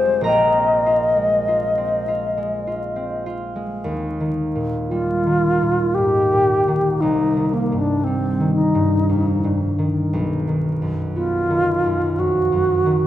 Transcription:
Already playing: F1 F2 G#3 C4 G4 A#4 C5 D5 D#5 F5 G5 G#5 A#5 C6
0.21 A#1 A#4 A#5
0.25 D#5 G5
0.56 C4
0.86 F4
1.17 G#3
1.48 F4
1.77 C4
2.08 F4
2.37 G#3
2.67 F4
2.96 C4
3.26 F4
3.56 G#3
3.84 D#2
4.20 D#3
4.56 A#2
4.89 G3 F4
5.26 D#3
5.62 A#2
5.95 G#2 G4
6.33 A#2
6.68 D#3
7.01 C2 D#4
7.37 D#3
7.54 A#3
7.72 G2
7.79 D4
8.04 G3 C4
8.40 D#3
8.55 D#4
8.75 G2
9.09 F2
9.44 G2
9.79 D#3
10.13 B1
10.48 D#3
10.82 F#2
11.15 B3 F4
11.50 D#3
11.84 F#2
12.18 F2 F#4
12.52 F#2
12.86 D#3

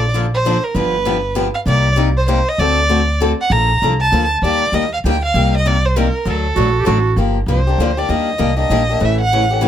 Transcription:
Already playing: A#1 D5
0.14 D3 F3 A#3 D4 A4
0.34 C5
0.45 D3 F3 A#3 D4 A4
0.64 A#4
0.74 G1 D3 F3 B3 D4 G4 B4
1.05 D3 F3 B3 D4 G4
1.35 D3 F3 B3 D4 G4
1.55 F5
1.66 C2 C3 G3 A#3 D#4 G4 D5
1.96 C3 G3 A#3 D#4 G4
2.17 C5
2.28 C3 G3 A#3 D#4 G4 C5
2.48 D#5
2.58 D2 D3 A3 C4 F#4 A4 D5
2.89 D3 A3 C4 F#4 A4
3.20 D3 A3 C4 F#4 A4
3.41 F#5
3.50 A#1 D3 F3 A#3 D4 A4 A#5
3.82 C2 D3 F3 A#3 D4 A4
4.01 A5
4.12 D2 D3 F3 A#3 D4 A4
4.42 D#2 D#3 G3 A#3 D4 G4 D5
4.72 D#2 D#3 G3 A#3 D4 G4 D#5
4.93 F5
5.04 D2 D#3 G3 A#3 D4 G4 G5
5.25 F5
5.34 C2 C3 G3 A#3 D#4 G4
5.57 D#5
5.65 C3 G3 A#3 D#4 G4 D5
5.86 C5
5.96 C3 G3 A#3 D#4 G4 A#4
6.25 D2 D3 F#3 A3 D4 F#4
6.30 A4
6.56 A#1 D3 F#3 A3 D4 F#4
6.81 G4
6.85 A1 D3 F#3 A3 D4 F#4
7.16 G1 D3 F3 A#3 D4 G4
7.46 C2 D3 F3 A#3 D4 G4 C5
7.67 A#3 D4 G4
7.78 D2 D3 F3 A#3 D4 G4
7.97 A#3 D4 G4 D5
8.09 D#2 D#3 G3 A#3 D4 G4 D#5
8.38 C2 D#3 G3 A#3 D4 G4
8.57 A#3 D4 G4 D#5
8.69 A#1 D#3 G3 A#3 D4 G4
8.89 A#3 D4 G4
9.00 A1 C#3 E3 A3 C#4 G4
9.05 E5
9.21 F#5
9.32 C#3 E3 A3 C#4 G4
9.51 A3 C#4 G4
9.61 C#3 E3 A3 C#4 G4

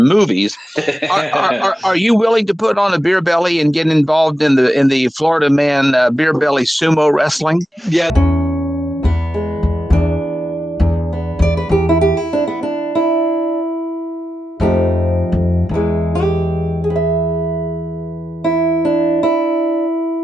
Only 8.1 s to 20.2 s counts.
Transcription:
8.15 E2 C#4
9.03 E2 B3
9.34 G#3
9.63 E2
9.90 E2 D4
10.80 E2
11.13 B3
11.39 E2 D5
11.57 B4
11.69 E2 G4
11.89 E4
12.01 G4
12.17 E4
12.33 D4
12.48 B3
12.63 D4
12.95 E4
14.60 F2 F3 A3 D#4 G4
15.32 F2
15.69 E2
15.74 E3 G#3
16.15 G4
16.84 G#4
16.90 B4
16.96 E5
18.44 E4
18.85 D4
19.23 E4

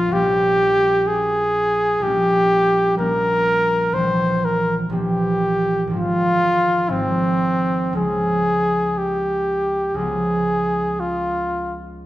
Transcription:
Already playing: A#1 F3 F4
0.08 A#1 G3 A#3
0.13 C#4 G4
1.07 G#4
2.00 A#1 G3 G4
2.04 A#3 C#4
2.96 A#1 G3 A#3 A#4
3.01 C#4
3.92 A#1 E3 G3 C5
3.98 C4
4.45 A#4
4.90 A#1 E3 G3 G4
4.95 C4
5.87 G#1 F3
5.93 G#3 C4 F4
6.89 G#1 F3 G#3 C4
7.93 C#2 F3 G#4
7.97 G#3 C#4
8.98 G4
9.94 C#2 F3 G#4
9.98 G#3 B3
11.00 F4

